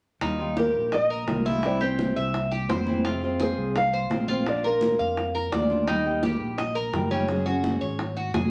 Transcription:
0.21 D#2 D#3 G3 D#4 F4, high bongo, high conga
0.39 G3 D#4 F4, high conga
0.57 G4 A#4, high bongo, high conga
0.75 A#1
0.92 D#5, muted nylon-string guitar stroke, high bongo, high conga
1.10 A#4, high conga
1.28 C2 D#3 G3 D#4 F4, high bongo, low bongo, high conga
1.45 G3 D#4 E4 F4, high conga
1.63 C3 E3 G3 C4 E4 D5, high bongo, high conga
1.81 E3 G3 C4 E4 G4 C5, high bongo, high conga
1.99 high bongo, high conga
2.16 C2 E5, high conga
2.34 muted nylon-string guitar stroke, high bongo, high conga
2.51 G4, high bongo, high conga
2.69 F2 E3 G3 C4 E4 C5, high bongo, low bongo, high conga
2.87 E3 G3 C4 E4, high bongo, high conga
3.05 C3 F3 G#3 C4 F4, high bongo
3.22 F3 G#3 C4 F4, high conga
3.40 G#4 C5, high bongo, high conga
3.57 C2
3.75 F5, muted nylon-string guitar stroke, high bongo, high conga
3.92 C5, high conga
4.10 A#1 F3 G#3 C4 F4, high bongo, low bongo, high conga
4.28 F3 G#3 C4 F4, high conga
4.46 F3 A#3 D4 F4 D5, high bongo, high conga
4.63 A#3 D4 F4 A#4, high bongo, high conga
4.81 high bongo, high conga
4.99 F2 F5, high conga
5.17 muted nylon-string guitar stroke, high bongo, high conga
5.35 A#4, high bongo, high conga
5.52 D#2 F3 A#3 D4 F4 D5, high bongo, low bongo, high conga
5.70 A#3 D4 F4, high bongo, high conga
5.88 D#3 G3 A#3 D#4 G4, high bongo, high conga
6.05 G3 A#3 D#4 G4, high conga
6.23 G4, high bongo, high conga
6.40 A#1
6.58 D#5, muted nylon-string guitar stroke, high bongo, high conga
6.75 A#4, high conga
6.93 F#1 G3 A#3 D#4 G4, high bongo, low bongo, high conga
7.11 G3 A#3 C#4 D#4 G4, high conga
7.29 F#3 G#3 C#4 G#4, high bongo, high conga
7.46 G#3 C#4 F#4 G#4, high bongo, high conga
7.64 high bongo, high conga
7.81 G#1 C#5, high conga
7.99 muted nylon-string guitar stroke, high bongo, high conga
8.17 F#4, high bongo, high conga
8.34 F1 F#3 G#3 C#4 G#4, high bongo, low bongo, high conga

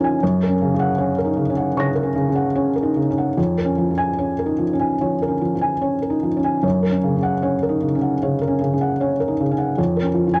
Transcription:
Already playing: F3 D#4 A#4 C#5 G#5
0.00 C#4
0.04 G#5
0.23 F#2 C#5
0.43 A#4
0.48 C#4
0.61 C#3
0.74 C#3
0.79 F#5
0.98 C#4 C#5
1.18 A#4
1.25 D#4
1.37 C#3
1.50 C#4
1.57 F#5
1.76 C#3 C#5 C#6 A#6
1.95 A#4
2.03 C#4
2.15 C#3
2.29 C#3
2.35 F#5
2.55 C#4 C#5
2.76 A#4
2.83 D#4
2.96 C#3
3.10 C#4
3.18 F#5
3.37 F2 C#5
3.58 A#4
3.65 C#4
3.78 F3
3.91 F3
3.98 G#5
4.18 C#4 C#5
4.39 A#4
4.46 D#4
4.59 F3
4.73 C#4
4.80 G#5
5.01 F3 C#5
5.22 A#4
5.28 C#4
5.41 F3
5.55 F3
5.61 G#5
5.82 C#4 C#5
6.02 A#4
6.10 D#4
6.23 F3
6.37 C#4
6.44 G#5
6.63 F#2 C#5
6.83 A#4
6.91 C#4
7.04 C#3
7.17 C#3
7.23 F#5
7.42 C#4 C#5
7.63 A#4
7.69 D#4
7.82 C#3
7.95 C#4
8.02 F#5
8.22 C#3 C#5
8.41 A#4
8.47 C#4
8.61 C#3
8.73 C#3
8.81 F#5
9.00 C#4 C#5
9.20 A#4
9.28 D#4
9.40 C#3
9.51 C#4
9.58 F#5
9.78 F2 C#5
9.96 A#4
10.02 C#4
10.15 F3
10.27 F3
10.34 G#5

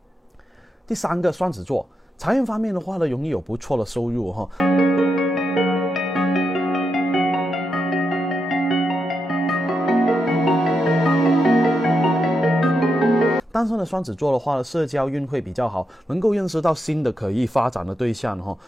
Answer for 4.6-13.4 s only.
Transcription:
4.60 F#3 C#4 C#5
4.78 A#4 C#5
4.97 C#4 A#4 D#5
5.18 C#5
5.37 C#4 D#5
5.56 F#3 A#4 F#5
5.76 C#5
5.96 D#5
6.15 F#3 C#4 C#5 D#6
6.35 F#4 D#5
6.55 C#4 F#4 F5
6.75 D#5
6.94 C#4 F5 F#5
7.14 F3 F#4 F#5
7.33 C#5 A#5
7.53 F5
7.72 F3 C#4 D#5 D#6
7.92 F#4 D#5
8.11 C#4 F#4 F5
8.31 D#5
8.51 C#4 F5 F#5
8.70 F3 F#4 F#5
8.90 C#5 A#5
9.10 F5
9.29 F3 C#4 D#5 D#6
9.49 C#4 E4 A#4 D#5 D#6
9.69 C#4 F#4 E5
9.88 A#3 F#4 D#5
10.08 A#4 E5
10.27 E3 C#4 F#5
10.47 F#4 A#5
10.66 C#5 E5
10.86 E3 A#4 D#5
11.06 C#4 D#5 D#6
11.25 C#4 F#4 E5
11.45 A#3 F#4 D#5
11.64 A#4 E5
11.84 E3 C#4 F#5
12.04 F#4 A#5
12.24 C#5 E5
12.43 E3 A#4 D#5
12.62 C4 F#4 C5 D#6
12.82 C4 G#4 D#5
13.01 A#3 G#4 C5
13.21 A#4 D#5

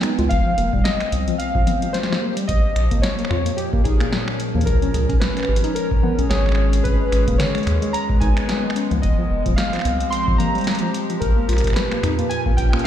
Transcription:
Already playing: D#3 G#3 B3 G#4 B4
0.03 D#4, finger snap, closed hi-hat
0.19 C#2 G#3, closed hi-hat, low conga
0.29 F1 F3 F5, kick, closed hi-hat, low conga
0.43 F3 C4
0.58 F1 A#3, closed hi-hat
0.73 D#1 G3, kick
0.84 D#5, snare, closed hi-hat
1.00 finger snap, closed hi-hat
1.12 C2, closed hi-hat
1.28 F3 G4 C5, closed hi-hat
1.38 F5, closed hi-hat
1.55 F3, kick
1.67 B3, closed hi-hat, low conga
1.82 F3, closed hi-hat
1.93 C5, snare, closed hi-hat
2.03 snare
2.09 F3, snare
2.21 A#3
2.37 G3, closed hi-hat
2.47 A#1 D#5, kick, closed hi-hat
2.76 A#1, finger snap, closed hi-hat
2.91 G#1 A#3, kick, closed hi-hat
3.00 A#2 C#5, snare, closed hi-hat
3.17 A#3 C#4, closed hi-hat
3.25 finger snap
3.29 F2 F4 C#5, finger snap
3.46 A#3 A#4 C#5, closed hi-hat
3.56 G4, closed hi-hat
3.73 A#3, kick
3.84 A#1 D#4 G#4, kick, closed hi-hat
4.00 A#3, finger snap, closed hi-hat
4.12 snare
4.28 finger snap
4.40 closed hi-hat
4.55 D#2 A#3, low conga
4.58 closed hi-hat, low conga
4.61 low conga
4.64 C#2 A#4, kick, closed hi-hat, low conga
4.67 low conga
4.71 low conga
4.79 C#4, closed hi-hat, low conga
4.94 C#2 G#4, closed hi-hat
5.08 B1 G#3 C#4, kick, closed hi-hat
5.20 B4, snare, closed hi-hat
5.37 C#4, finger snap, closed hi-hat
5.39 finger snap
5.43 finger snap
5.45 G4, finger snap
5.49 G#1
5.56 closed hi-hat
5.64 D#4 G#4, closed hi-hat
5.75 A#4, closed hi-hat
5.91 kick
6.03 B3, low conga
6.18 B1 C#4, closed hi-hat
6.29 G#1 G#4 C#5, snare, closed hi-hat
6.46 finger snap
6.49 finger snap
6.52 finger snap
6.55 C#5, finger snap
6.73 closed hi-hat
6.84 G#1 D#3 B4, kick, closed hi-hat
7.00 G#3
7.12 G#1 C#4, finger snap, closed hi-hat
7.28 D#1 A#3, kick, closed hi-hat
7.38 C#5, snare, closed hi-hat
7.55 G#3, finger snap, closed hi-hat
7.58 closed hi-hat
7.63 D#2, closed hi-hat
7.67 finger snap, closed hi-hat
7.82 G#3 B3 B4, closed hi-hat
7.93 A#5, closed hi-hat
8.09 G#3, kick
8.20 G#1 D#4 G#5, kick, closed hi-hat
8.37 finger snap, closed hi-hat
8.49 snare, closed hi-hat
8.64 G#3
8.70 finger snap
8.76 C#4, closed hi-hat
8.91 C#2 A#3, closed hi-hat, low conga
9.02 F1 F3 D#5, kick, closed hi-hat, low conga
9.19 F3
9.31 F1
9.44 D#1 F3 G4, kick, closed hi-hat
9.52 C4
9.56 F5, snare, closed hi-hat
9.73 F3, finger snap, closed hi-hat
9.75 finger snap
9.79 finger snap
9.81 C2 B3 C5, finger snap, closed hi-hat
10.00 closed hi-hat
10.10 C6, closed hi-hat
10.28 F3, kick
10.38 A#3 A#5, closed hi-hat, low conga
10.55 G3, closed hi-hat
10.58 closed hi-hat
10.61 closed hi-hat
10.64 snare, closed hi-hat
10.67 closed hi-hat
10.71 closed hi-hat
10.75 closed hi-hat
10.79 F3, closed hi-hat
10.94 closed hi-hat
11.10 F3, closed hi-hat
11.20 A#1 A#4, kick, closed hi-hat
11.32 A#2
11.37 A#3
11.49 A#1 F4, finger snap, closed hi-hat
11.53 finger snap
11.57 finger snap, closed hi-hat
11.60 G#1, finger snap, kick, closed hi-hat
11.67 finger snap, closed hi-hat
11.70 finger snap
11.73 B4, finger snap, snare, closed hi-hat
11.91 A#3, finger snap, closed hi-hat
12.03 F2 D#4, finger snap, closed hi-hat
12.11 C#4
12.19 A#3 A#4 C#5, closed hi-hat
12.29 G#5, closed hi-hat
12.46 A#3, kick
12.57 A#1 G5, kick, closed hi-hat
12.73 A#3, finger snap
12.79 closed hi-hat

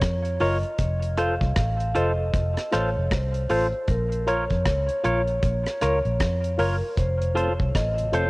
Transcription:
Already playing: C#5
0.02 F2, kick, cross-stick, closed hi-hat
0.25 closed hi-hat
0.40 F#1 F4 A#4 C#5 D#5, open hi-hat
0.63 closed hi-hat
0.79 F1, kick, closed hi-hat
1.03 closed hi-hat
1.18 F4 A4 C5 F5, closed hi-hat
1.41 C2, kick
1.56 A1 F5, kick, cross-stick, closed hi-hat
1.80 closed hi-hat
1.95 F1 F4 A4 C5 D#5, closed hi-hat
2.19 A4 C5
2.34 F1, kick, closed hi-hat
2.57 cross-stick, closed hi-hat
2.72 A1 F4 A4 C5 C#5, cross-stick, closed hi-hat
2.97 F1
3.11 C2 C5, kick, cross-stick, closed hi-hat
3.34 closed hi-hat
3.50 A1 F4 A4 C5, open hi-hat
3.72 closed hi-hat
3.88 A#1 A#4, kick, closed hi-hat
4.12 closed hi-hat
4.26 F4 A#4 C#5, closed hi-hat
4.50 F2, kick, closed hi-hat
4.65 C#2 C#5, kick, cross-stick, closed hi-hat
4.89 closed hi-hat
5.03 A#1 F4 A#4 C#5, closed hi-hat
5.27 A#4 C#5, closed hi-hat
5.42 A#1, kick, closed hi-hat
5.66 cross-stick, closed hi-hat
5.81 C#2 F4 A#4 C#5, cross-stick, closed hi-hat
6.05 A#1, closed hi-hat
6.20 F2, kick, cross-stick, closed hi-hat
6.44 closed hi-hat
6.58 F#1 F4 A#4 C#5, open hi-hat
6.90 C#5
6.97 F1 C5, kick, closed hi-hat
7.21 F2 C3, closed hi-hat
7.35 A3 C4 F4 A4 C5 C#5, closed hi-hat
7.60 C2, kick
7.75 A1 D#5, kick, cross-stick, closed hi-hat
7.98 F2 C3, closed hi-hat
8.12 F1 A3 C4 F4 A4 C5 C#5, closed hi-hat

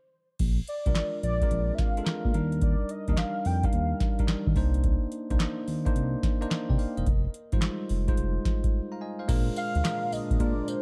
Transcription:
0.39 A#1, kick, closed hi-hat, crash
0.68 D5, closed hi-hat
0.86 C2 G#3 D4 F4 A#4, kick, closed hi-hat
0.95 snare, clap, closed hi-hat
1.23 A#1 D5, closed hi-hat
1.42 G#3 C4 F4 A#4, kick, closed hi-hat
1.49 A#1 D4, closed hi-hat
1.75 E5, kick, snare
1.79 F5, closed hi-hat
1.97 G#3 D4 F4 A4, closed hi-hat
2.05 A#4, snare, clap, closed hi-hat
2.25 A#2, kick
2.34 D#2 G3 D4 D#4 A#4, closed hi-hat
2.52 closed hi-hat
2.62 D5, kick, closed hi-hat
2.89 D#5, closed hi-hat
3.08 D#2 G3 D4 D#4 A#4, kick, closed hi-hat
3.17 F5, snare, clap, closed hi-hat
3.45 F2 G5, open hi-hat
3.63 G3 D4 D#4 A#4 F5, kick, closed hi-hat
3.73 D#2, closed hi-hat
4.00 kick, snare, closed hi-hat
4.19 G3 D4 D#4 A#4, kick, closed hi-hat
4.28 snare, clap, closed hi-hat
4.47 D#3, kick
4.56 C2 A#3 D4 D#4 C5, kick, open hi-hat
4.74 closed hi-hat
4.84 kick, closed hi-hat
5.12 closed hi-hat
5.30 C2 A#3 D4 D#4 C5, kick, closed hi-hat
5.40 snare, clap, closed hi-hat
5.68 D#2, open hi-hat
5.85 A#3 D4 D#4 C5, kick, closed hi-hat
5.96 C2, closed hi-hat
6.23 kick, snare, closed hi-hat
6.41 A#3 D4 D#4 C5, closed hi-hat
6.51 snare, clap, closed hi-hat
6.69 C3 D5 G5, kick
6.79 C5 F5, open hi-hat
6.97 E1 A#4 D#5, closed hi-hat
7.06 F1, kick, closed hi-hat
7.34 closed hi-hat
7.52 G#1 G3 D#4 F4 C5, kick, closed hi-hat
7.59 G#3, snare, clap, closed hi-hat
7.89 F1, open hi-hat
8.08 G#3 D#4 F4 C5, kick, closed hi-hat
8.17 F1, closed hi-hat
8.45 kick, snare, closed hi-hat
8.64 kick, closed hi-hat
8.92 F5 A#5
9.01 D#5 G#5
9.19 C5 F5
9.28 A#1 A#2 G#3 D4 F4 A#4, kick, closed hi-hat, crash, tambourine
9.56 F5, closed hi-hat, tambourine
9.75 D2, closed hi-hat
9.84 G#3 D4 F4 A#4, snare, clap, closed hi-hat, tambourine
10.12 A#1 D#5, open hi-hat, tambourine
10.31 A#1, kick, closed hi-hat
10.39 A#2 G#3 D4 F4 A#4 D5, kick, closed hi-hat
10.68 A#2 C5, closed hi-hat, tambourine

